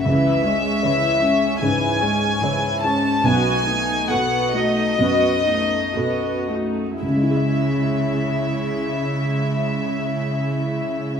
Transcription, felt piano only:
X:1
M:4/4
L:1/8
Q:1/4=64
K:C#m
V:1 name="Felt piano"
C,, G, c C G,, G, c C | B,,, B, A F F,, B, A F | [C,,C,G,EGe]8 |]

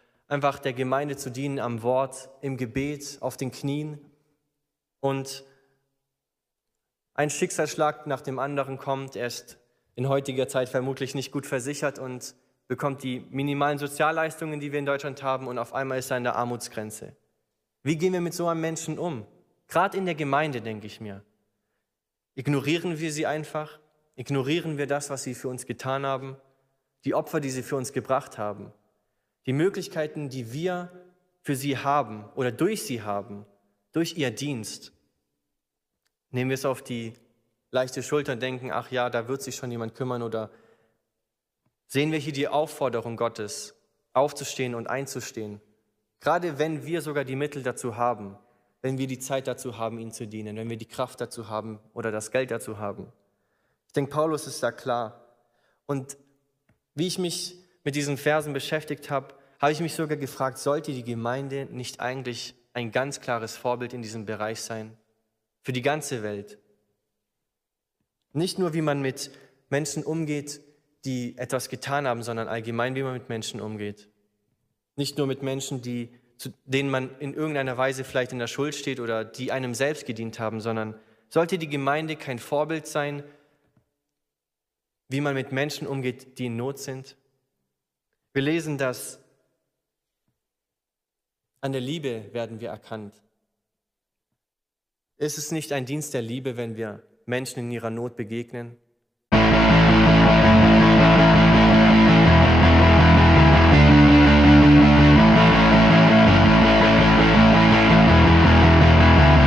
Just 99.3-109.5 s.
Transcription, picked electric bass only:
X:1
M:4/4
L:1/8
Q:1/4=165
K:A
V:1 name="Picked electric bass" clef=bass
A,,, A,,, A,,,2 A,,,2 F,,, A,,, | A,,, A,,, A,,, A,,, A,,, A,,, A,,, A,,, | E,,, E,,, E,,,2 E,,,2 D,, E,,, | D,, D,, D,, D,, D,, D,, D,, D,, |
A,,, A,,, A,,,2 A,,,2 F,,, A,,, | A,,, A,,, A,,, A,,, A,,, A,,, A,,, A,,, | E,,, E,,, E,,,2 E,,,2 D,, C,, |]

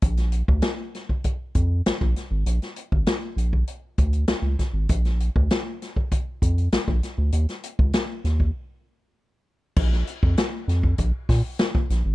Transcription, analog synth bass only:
X:1
M:4/4
L:1/16
Q:1/4=99
K:Bbmix
V:1 name="Analog synth bass" clef=bass
B,,,3 D,, z6 F,,2 B,,, B,,, z A,,, | B,,, z2 A,,, z2 B,,,2 z2 D,,2 _D,, D,, z A,,, | B,,,3 D,, z6 F,,2 B,,, B,,, z D,, | E,, z2 _D,, z2 E,,2 z8 |
B,,,2 z F,, z2 F,,2 B,,, z B,, z3 B,,, A,,, |]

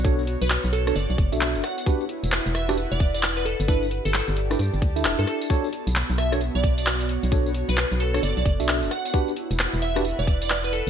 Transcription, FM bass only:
X:1
M:4/4
L:1/16
Q:"Swing 16ths" 1/4=132
K:Bm
V:1 name="FM bass" clef=bass
B,,,3 B,,,2 B,,,3 F,,, B,,, F,,, B,,,2 F,,, z2 | z3 E,,,2 E,,,4 E,,,6 G,,,- | G,,,3 G,,,2 G,,,3 G,, G,,, D,,2 E,,, G,, z2 | z3 B,,,2 B,,,4 B,,,6 B,,,- |
B,,,3 B,,,2 B,,,3 F,,, B,,, F,,, B,,,2 F,,, z2 | z3 E,,,2 E,,,4 E,,,6 z |]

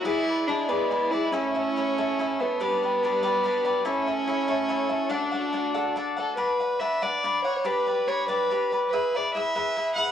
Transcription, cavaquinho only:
X:1
M:6/8
L:1/8
Q:3/8=95
K:D
V:1 name="Cavaquinho"
[E^GBd] [GBd] [EGBd] [EGBd] [EGBd] [GBd] | [EAce] [Ace] [EAce] [EAce] [EAce] [Ace] | [DGBd] [GBd] [DGBd] [DGBd] [DGBd] [GBd] | [EAce] [Ace] [EAce] [EAce] [EAce] [Ace] |
[DAdf] [Adf] [DAdf] [DAdf] [DAdf] [Adf] | [K:Bm] [DBdf] [Bdf] [DBdf] [DBdf] [DBdf] [Bdf] | [DGBd] [GBd] [DGBd] [DGBd] [DGBd] [GBd] | [E^GBe] [GBe] [EGBe] [EGBe] [EGBe] [GBe] |]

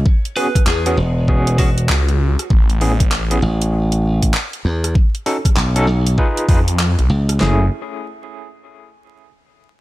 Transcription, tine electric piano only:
X:1
M:4/4
L:1/16
Q:"Swing 16ths" 1/4=98
K:F#dor
V:1 name="Tine electric piano"
z2 [B,CFG] z2 [B,CFG] z2 [B,CFG]2 [B,CFG] z4 z | z2 [B,CEG] z2 [B,CEG] z8 z2 | z2 [CDFA] z2 [CDFA] z2 [D^EGB]2 [DEGB] z4 z | [A,CEG]2 z12 z2 |]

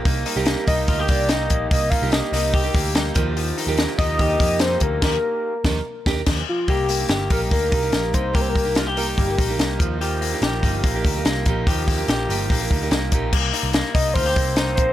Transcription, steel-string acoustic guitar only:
X:1
M:4/4
L:1/16
Q:1/4=145
K:Cm
V:1 name="Steel-string acoustic guitar"
[G,B,EG]3 [C,G,B,EG]3 [C,G,B,EG]3 [B,EG]3 [G,B,EG]4 | [G,B,EG]3 [C,G,B,EG]3 [C,G,B,EG]3 [B,EG]3 [G,B,EG]2 [E,F,B,EG]2- | [E,F,B,EG]3 [E,F,B,EG]3 [E,F,B,EG]3 [B,EG]3 [F,B,EG]4 | [F,B,EG]2 z4 [E,F,B,EG]2 z2 [B,EG]2 [F,B,EG]2 z2 |
[G,B,EG]3 [B,EG]3 [G,B,EG]3 [B,EG]2 [B,EG]3 [G,B,EG]2 | [G,B,EG]3 [B,EG]3 [G,B,EG]3 [B,EG]2 [B,EG]3 [F,B,EG]2 | [F,B,EG]3 [B,EG]3 [F,B,EG]3 [B,EG]2 [B,EG]3 [F,B,EG]2 | [F,B,EG]3 [B,EG]3 [F,B,EG]3 [B,EG]2 [B,EG]3 [F,B,EG]2 |
z16 |]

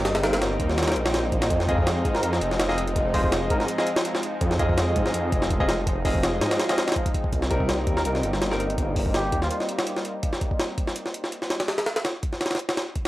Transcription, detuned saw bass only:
X:1
M:4/4
L:1/8
Q:"Swing 16ths" 1/4=165
K:Cm
V:1 name="Detuned saw bass" clef=bass
G,,,3 E,,2 B,,,3 | F,,3 A,, F,, F,,,3- | F,,,3 A,, z4 | F,,3 A,, F,, F,,,3- |
F,,,3 A,, z4 | C,,3 E,, C,, G,,,3- | G,,,3 E,, z4 | z8 |
z8 |]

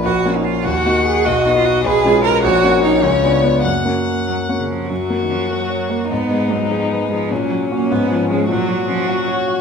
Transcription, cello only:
X:1
M:6/8
L:1/16
Q:3/8=100
K:F#
V:1 name="Cello"
F3 D E2 F4 G2 | F3 E F2 G4 A2 | F4 D2 C4 B,2 | A,6 F,3 C, E,2 |
F,3 D, E,2 F,4 A,2 | B,4 F,2 E,3 G, E,2 | F,4 A,2 B,4 G,2 | F,4 E,2 F,2 z4 |]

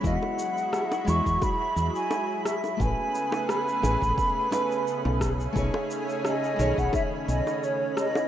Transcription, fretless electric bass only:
X:1
M:4/4
L:1/16
Q:"Swing 16ths" 1/4=87
K:Bmix
V:1 name="Fretless electric bass" clef=bass
E,, z4 z E,, E,, z2 E,, z4 z | A,,, z4 z A,,, A,,, z4 z B,,,2 z | B,,, z4 z B,,, B,,, z2 B,,, z4 z |]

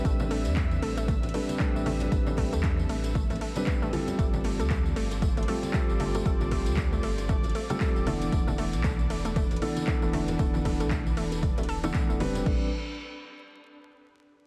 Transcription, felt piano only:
X:1
M:4/4
L:1/16
Q:"Swing 16ths" 1/4=116
K:Am
V:1 name="Felt piano"
[G,CDB]8- [G,CDB]2 [G,CDB]2 [G,CDB]4 | [G,CDB]8- [G,CDB]3 [G,CDB]3 [G,CFA]2- | [G,CFA]8- [G,CFA]2 [G,CFA]2 [G,CFA]4 | [G,CFA]8- [G,CFA]3 [G,CFA]3 [E,B,DA]2- |
[E,B,DA]8- [E,B,DA]2 [E,B,DA]2 [E,B,DA]4 | [E,B,DA]8- [E,B,DA]3 [E,B,DA]3 [G,CDB]2 | [G,CDB]2 z12 z2 |]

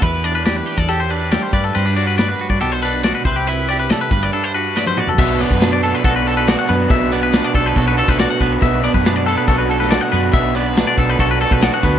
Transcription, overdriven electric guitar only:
X:1
M:4/4
L:1/8
Q:1/4=140
K:Bphr
V:1 name="Overdriven electric guitar"
z8 | z8 | z8 | [B,,F,B,D] [F,B,D] [B,,F,B,D] [F,B,D] [B,,F,B,D]2 [B,,F,B,D] [F,B,D] |
[B,,F,B,D] [F,B,D] [B,,F,B,D] [F,B,D] [B,,F,B,D]2 [B,,F,B,D] [F,B,D] | [B,,F,B,D] [F,B,D] [B,,F,B,D] [F,B,D] [B,,F,B,D]2 [B,,F,B,D] [F,B,D] | [B,,F,B,D] [F,B,D] [B,,F,B,D] [F,B,D] [B,,F,B,D]2 [B,,F,B,D] [F,B,D] |]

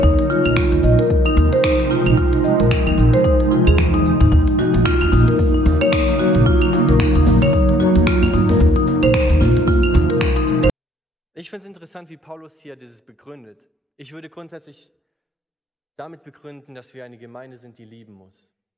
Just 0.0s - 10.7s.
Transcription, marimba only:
X:1
M:4/4
L:1/16
Q:"Swing 16ths" 1/4=112
K:Fphr
V:1 name="Marimba"
E z F2 F2 e B z E z c E z F2 | F2 e B z E z c E z F A z E z E | E z G2 F2 E B z E z d E z G2 | F2 E B z E z d E z G2 F2 E B |
z E z c E z F2 F2 E B z E z c |]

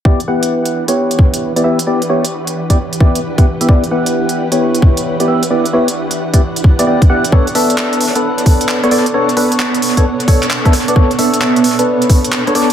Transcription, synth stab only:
X:1
M:4/4
L:1/16
Q:"Swing 16ths" 1/4=132
K:Edor
V:1 name="Synth stab"
[B,EGd] z [B,EGf]4- [B,EGf] [B,EGc]6 [B,EGd] [B,EGe] z | [B,EGd] z [B,EGc] z4 [B,EGd] z2 [B,EGd]2 z [B,EGf] z [B,EGe] | [B,EGd] z [B,EGf]4- [B,EGf] [B,EGc]6 [B,EGd] [B,EGe] z | [B,EGd] z [B,EGc] z4 [B,EGd] z3 [B,EGd] [B,EGd] z [B,EGf] z |
[B,DAc] z [B,DAe]4- [B,DAe] [B,DAB]6 [B,DAc] [B,DAd] z | [B,DAc] z [B,DAB] z4 [B,DAc] z2 [B,DAc]2 z [B,DAe] z [B,DAd] | [B,DAc] z [B,DAe]4- [B,DAe] [B,DAB]6 [B,DAc] [B,DAd] z |]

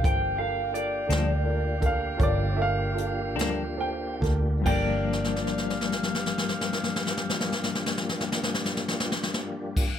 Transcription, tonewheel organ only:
X:1
M:12/8
L:1/8
Q:3/8=45
K:Gm
V:1 name="Tonewheel organ"
[B,DFG]12 | [B,DFG]12 |]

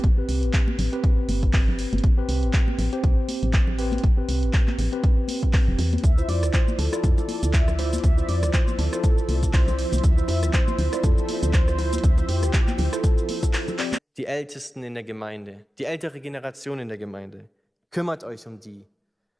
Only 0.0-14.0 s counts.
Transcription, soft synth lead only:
X:1
M:4/4
L:1/16
Q:"Swing 16ths" 1/4=120
K:Ddor
V:1 name="Soft synth lead"
z16 | z16 | z16 | e2 d2 c2 A6 e4 |
e2 d2 c2 A6 c4 | e2 e2 c4 A4 c4 | e2 G4- G A6- A z2 |]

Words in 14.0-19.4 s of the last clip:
die Ältesten in der Gemeinde, die ältere Generation in der Gemeinde. Kümmert euch um die.